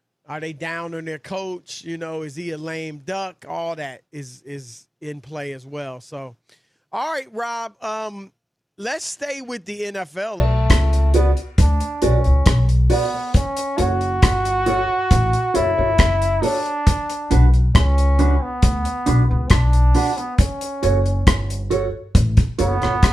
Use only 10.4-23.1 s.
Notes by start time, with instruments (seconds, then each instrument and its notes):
Already playing: upright bass B1, trombone A3
10.70 upright bass C#2, kick, cross-stick, closed hi-hat
10.93 closed hi-hat
11.14 trombone B3, clean electric guitar F#4 B4 D5, closed hi-hat
11.37 closed hi-hat
11.58 upright bass D2, trombone D4, kick, closed hi-hat
11.80 closed hi-hat
12.02 upright bass B1, trombone C#4, clean electric guitar F#4 B4 D5, closed hi-hat
12.24 upright bass C#2, closed hi-hat
12.46 upright bass B1, kick, cross-stick, closed hi-hat
12.69 closed hi-hat
12.90 trombone B3, clean electric guitar F#4 B4 D5, open hi-hat
13.13 muted clean electric guitar stroke
13.34 trombone C#4, kick, closed hi-hat
13.57 closed hi-hat
13.78 upright bass F#1, clean electric guitar F#4 A4 C#5, trombone F#4, closed hi-hat
14.01 closed hi-hat
14.22 upright bass G1, kick, cross-stick, closed hi-hat
14.45 closed hi-hat
14.66 clean electric guitar F#4 A4 C#5, closed hi-hat
15.11 upright bass A1, kick, closed hi-hat
15.33 closed hi-hat
15.54 upright bass F#1, trombone E4, clean electric guitar F#4 A4 C#5, closed hi-hat
15.77 upright bass G1, clean electric guitar F#4 A4 C#5
15.98 upright bass F#1, kick, cross-stick, closed hi-hat
16.22 closed hi-hat
16.42 trombone D4, clean electric guitar F#4 A4 C#5, open hi-hat
16.66 closed hi-hat
16.87 kick, closed hi-hat
17.10 closed hi-hat
17.30 upright bass B1, clean electric guitar D4 F#4 B4, closed hi-hat
17.54 closed hi-hat
17.75 upright bass C#2, trombone C#4, kick, cross-stick, closed hi-hat
17.98 closed hi-hat
18.19 clean electric guitar D4 F#4 B4, closed hi-hat
18.43 trombone B3
18.62 upright bass D2, kick, closed hi-hat
18.85 closed hi-hat
19.06 upright bass B1, clean electric guitar D4 F#4 B4, closed hi-hat
19.30 upright bass C#2, trombone B3
19.50 upright bass B1, trombone D4, kick, cross-stick, closed hi-hat
19.73 closed hi-hat
19.95 clean electric guitar D4 F#4 B4, open hi-hat
20.18 trombone B3, muted clean electric guitar stroke, closed hi-hat
20.38 trombone C#4, kick, closed hi-hat
20.61 closed hi-hat
20.83 upright bass F#1, clean electric guitar F#4 A4 C#5, closed hi-hat
21.06 closed hi-hat
21.27 upright bass G1, kick, cross-stick, closed hi-hat
21.50 closed hi-hat
21.70 clean electric guitar F#4 A4 C#5, closed hi-hat
22.15 upright bass A1, kick, closed hi-hat
22.37 kick, closed hi-hat
22.58 upright bass F#1, trombone B3, clean electric guitar F#4 A4 C#5, closed hi-hat
22.81 upright bass G1, clean electric guitar F#4 A4 C#5, cross-stick, closed hi-hat
23.03 upright bass F#1, kick, cross-stick, closed hi-hat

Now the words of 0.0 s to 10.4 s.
are they down on their coach? You know, is he a lame duck? All that is is in play as well. So, all right, Rob. Um, let's stay with the NFL.